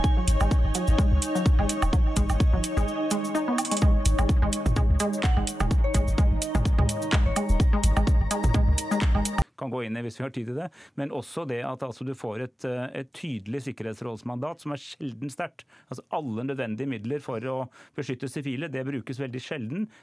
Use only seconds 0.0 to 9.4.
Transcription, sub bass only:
0, 0, Header, 1, 2, 480
1, 0, Start_track
1, 0, Tempo, 472441
1, 41, Time_signature, 4, 2, 24, 8
1, 9571, End_track
2, 0, Start_track
2, 0, Title_t, "Sub bass"
2, 0, Program_c, 0, 38
2, 280, Note_on_c, 0, 32, 100
2, 362, Note_off_c, 0, 32, 0
2, 413, Note_on_c, 0, 32, 99
2, 479, Note_off_c, 0, 32, 0
2, 653, Note_on_c, 0, 32, 91
2, 719, Note_off_c, 0, 32, 0
2, 893, Note_on_c, 0, 32, 105
2, 959, Note_off_c, 0, 32, 0
2, 1133, Note_on_c, 0, 37, 86
2, 1199, Note_off_c, 0, 37, 0
2, 1614, Note_on_c, 0, 32, 83
2, 1679, Note_off_c, 0, 32, 0
2, 1854, Note_on_c, 0, 27, 83
2, 1920, Note_off_c, 0, 27, 0
2, 2200, Note_on_c, 0, 32, 97
2, 2282, Note_off_c, 0, 32, 0
2, 2333, Note_on_c, 0, 32, 99
2, 2399, Note_off_c, 0, 32, 0
2, 2574, Note_on_c, 0, 32, 89
2, 2640, Note_off_c, 0, 32, 0
2, 2814, Note_on_c, 0, 32, 98
2, 2880, Note_off_c, 0, 32, 0
2, 4120, Note_on_c, 0, 32, 92
2, 4202, Note_off_c, 0, 32, 0
2, 4253, Note_on_c, 0, 32, 99
2, 4319, Note_off_c, 0, 32, 0
2, 4494, Note_on_c, 0, 32, 88
2, 4560, Note_off_c, 0, 32, 0
2, 4733, Note_on_c, 0, 32, 106
2, 4799, Note_off_c, 0, 32, 0
2, 4973, Note_on_c, 0, 37, 91
2, 5039, Note_off_c, 0, 37, 0
2, 5453, Note_on_c, 0, 32, 84
2, 5519, Note_off_c, 0, 32, 0
2, 5693, Note_on_c, 0, 27, 89
2, 5759, Note_off_c, 0, 27, 0
2, 6040, Note_on_c, 0, 32, 98
2, 6122, Note_off_c, 0, 32, 0
2, 6172, Note_on_c, 0, 32, 103
2, 6239, Note_off_c, 0, 32, 0
2, 6412, Note_on_c, 0, 32, 86
2, 6479, Note_off_c, 0, 32, 0
2, 6653, Note_on_c, 0, 32, 103
2, 6719, Note_off_c, 0, 32, 0
2, 6893, Note_on_c, 0, 37, 90
2, 6959, Note_off_c, 0, 37, 0
2, 7374, Note_on_c, 0, 32, 81
2, 7440, Note_off_c, 0, 32, 0
2, 7614, Note_on_c, 0, 27, 81
2, 7679, Note_off_c, 0, 27, 0
2, 7961, Note_on_c, 0, 32, 93
2, 8043, Note_off_c, 0, 32, 0
2, 8094, Note_on_c, 0, 32, 100
2, 8159, Note_off_c, 0, 32, 0
2, 8334, Note_on_c, 0, 32, 91
2, 8399, Note_off_c, 0, 32, 0
2, 8574, Note_on_c, 0, 32, 101
2, 8639, Note_off_c, 0, 32, 0
2, 8814, Note_on_c, 0, 37, 89
2, 8880, Note_off_c, 0, 37, 0
2, 9293, Note_on_c, 0, 32, 86
2, 9359, Note_off_c, 0, 32, 0
2, 9534, Note_on_c, 0, 27, 83
2, 9571, Note_off_c, 0, 27, 0
2, 9571, End_track
0, 0, End_of_file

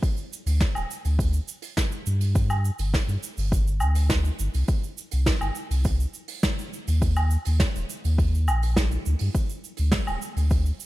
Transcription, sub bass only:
0, 0, Header, 1, 2, 480
1, 0, Start_track
1, 0, Tempo, 582524
1, 21, Time_signature, 4, 2, 24, 8
1, 8947, End_track
2, 0, Start_track
2, 0, Title_t, "Sub bass"
2, 0, Program_c, 0, 38
2, 380, Note_on_c, 0, 38, 96
2, 531, Note_off_c, 0, 38, 0
2, 626, Note_on_c, 0, 26, 83
2, 699, Note_off_c, 0, 26, 0
2, 866, Note_on_c, 0, 38, 90
2, 1152, Note_off_c, 0, 38, 0
2, 1703, Note_on_c, 0, 43, 83
2, 2231, Note_off_c, 0, 43, 0
2, 2300, Note_on_c, 0, 31, 90
2, 2451, Note_off_c, 0, 31, 0
2, 2539, Note_on_c, 0, 43, 79
2, 2615, Note_off_c, 0, 43, 0
2, 2782, Note_on_c, 0, 31, 92
2, 3139, Note_on_c, 0, 38, 97
2, 3151, Note_off_c, 0, 31, 0
2, 3549, Note_off_c, 0, 38, 0
2, 3622, Note_on_c, 0, 31, 95
2, 3698, Note_off_c, 0, 31, 0
2, 3746, Note_on_c, 0, 36, 94
2, 3819, Note_off_c, 0, 36, 0
2, 4226, Note_on_c, 0, 36, 92
2, 4374, Note_off_c, 0, 36, 0
2, 4462, Note_on_c, 0, 31, 83
2, 4537, Note_off_c, 0, 31, 0
2, 4701, Note_on_c, 0, 36, 93
2, 4990, Note_off_c, 0, 36, 0
2, 5667, Note_on_c, 0, 39, 101
2, 6073, Note_off_c, 0, 39, 0
2, 6152, Note_on_c, 0, 39, 91
2, 6297, Note_off_c, 0, 39, 0
2, 6391, Note_on_c, 0, 27, 84
2, 6462, Note_off_c, 0, 27, 0
2, 6631, Note_on_c, 0, 39, 94
2, 6993, Note_on_c, 0, 34, 92
2, 7005, Note_off_c, 0, 39, 0
2, 7396, Note_off_c, 0, 34, 0
2, 7470, Note_on_c, 0, 38, 104
2, 7542, Note_off_c, 0, 38, 0
2, 7590, Note_on_c, 0, 43, 87
2, 7661, Note_off_c, 0, 43, 0
2, 8067, Note_on_c, 0, 38, 89
2, 8215, Note_off_c, 0, 38, 0
2, 8306, Note_on_c, 0, 26, 85
2, 8379, Note_off_c, 0, 26, 0
2, 8540, Note_on_c, 0, 38, 89
2, 8830, Note_off_c, 0, 38, 0
2, 8947, End_track
0, 0, End_of_file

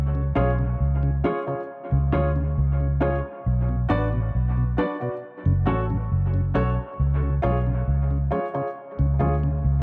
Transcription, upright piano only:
0, 0, Header, 1, 2, 480
1, 0, Start_track
1, 0, Tempo, 883913
1, 1873, Time_signature, 4, 2, 24, 8
1, 5333, End_track
2, 0, Start_track
2, 0, Title_t, "Upright piano"
2, 0, Program_c, 0, 0
2, 191, Note_on_c, 0, 65, 90
2, 194, Note_on_c, 0, 68, 84
2, 197, Note_on_c, 0, 73, 94
2, 266, Note_off_c, 0, 65, 0
2, 267, Note_off_c, 0, 68, 0
2, 269, Note_off_c, 0, 73, 0
2, 672, Note_on_c, 0, 65, 77
2, 675, Note_on_c, 0, 68, 75
2, 679, Note_on_c, 0, 73, 90
2, 746, Note_off_c, 0, 65, 0
2, 748, Note_off_c, 0, 68, 0
2, 749, Note_off_c, 0, 73, 0
2, 795, Note_on_c, 0, 65, 73
2, 798, Note_on_c, 0, 68, 59
2, 802, Note_on_c, 0, 73, 77
2, 865, Note_off_c, 0, 65, 0
2, 866, Note_off_c, 0, 68, 0
2, 868, Note_off_c, 0, 73, 0
2, 1153, Note_on_c, 0, 65, 78
2, 1156, Note_on_c, 0, 68, 80
2, 1160, Note_on_c, 0, 73, 89
2, 1226, Note_off_c, 0, 65, 0
2, 1228, Note_off_c, 0, 68, 0
2, 1230, Note_off_c, 0, 73, 0
2, 1631, Note_on_c, 0, 65, 86
2, 1635, Note_on_c, 0, 68, 76
2, 1638, Note_on_c, 0, 73, 97
2, 1706, Note_off_c, 0, 65, 0
2, 1708, Note_off_c, 0, 68, 0
2, 1709, Note_off_c, 0, 73, 0
2, 2110, Note_on_c, 0, 66, 96
2, 2114, Note_on_c, 0, 71, 89
2, 2117, Note_on_c, 0, 74, 102
2, 2185, Note_off_c, 0, 66, 0
2, 2187, Note_off_c, 0, 71, 0
2, 2189, Note_off_c, 0, 74, 0
2, 2590, Note_on_c, 0, 66, 75
2, 2594, Note_on_c, 0, 71, 76
2, 2597, Note_on_c, 0, 74, 93
2, 2665, Note_off_c, 0, 66, 0
2, 2667, Note_off_c, 0, 71, 0
2, 2669, Note_off_c, 0, 74, 0
2, 2714, Note_on_c, 0, 66, 67
2, 2717, Note_on_c, 0, 71, 58
2, 2720, Note_on_c, 0, 74, 72
2, 2784, Note_off_c, 0, 66, 0
2, 2786, Note_off_c, 0, 71, 0
2, 2788, Note_off_c, 0, 74, 0
2, 3071, Note_on_c, 0, 66, 87
2, 3075, Note_on_c, 0, 69, 76
2, 3078, Note_on_c, 0, 73, 77
2, 3146, Note_off_c, 0, 66, 0
2, 3148, Note_off_c, 0, 69, 0
2, 3150, Note_off_c, 0, 73, 0
2, 3552, Note_on_c, 0, 66, 86
2, 3556, Note_on_c, 0, 69, 74
2, 3558, Note_on_c, 0, 73, 105
2, 3626, Note_off_c, 0, 66, 0
2, 3628, Note_off_c, 0, 69, 0
2, 3630, Note_off_c, 0, 73, 0
2, 4030, Note_on_c, 0, 65, 93
2, 4033, Note_on_c, 0, 68, 90
2, 4037, Note_on_c, 0, 73, 95
2, 4106, Note_off_c, 0, 65, 0
2, 4107, Note_off_c, 0, 68, 0
2, 4109, Note_off_c, 0, 73, 0
2, 4511, Note_on_c, 0, 65, 83
2, 4514, Note_on_c, 0, 68, 70
2, 4516, Note_on_c, 0, 73, 94
2, 4586, Note_off_c, 0, 65, 0
2, 4587, Note_off_c, 0, 68, 0
2, 4589, Note_off_c, 0, 73, 0
2, 4636, Note_on_c, 0, 65, 68
2, 4639, Note_on_c, 0, 68, 61
2, 4641, Note_on_c, 0, 73, 79
2, 4706, Note_off_c, 0, 65, 0
2, 4707, Note_off_c, 0, 68, 0
2, 4708, Note_off_c, 0, 73, 0
2, 4992, Note_on_c, 0, 65, 84
2, 4995, Note_on_c, 0, 68, 80
2, 4999, Note_on_c, 0, 73, 77
2, 5067, Note_off_c, 0, 65, 0
2, 5068, Note_off_c, 0, 68, 0
2, 5070, Note_off_c, 0, 73, 0
2, 5333, End_track
0, 0, End_of_file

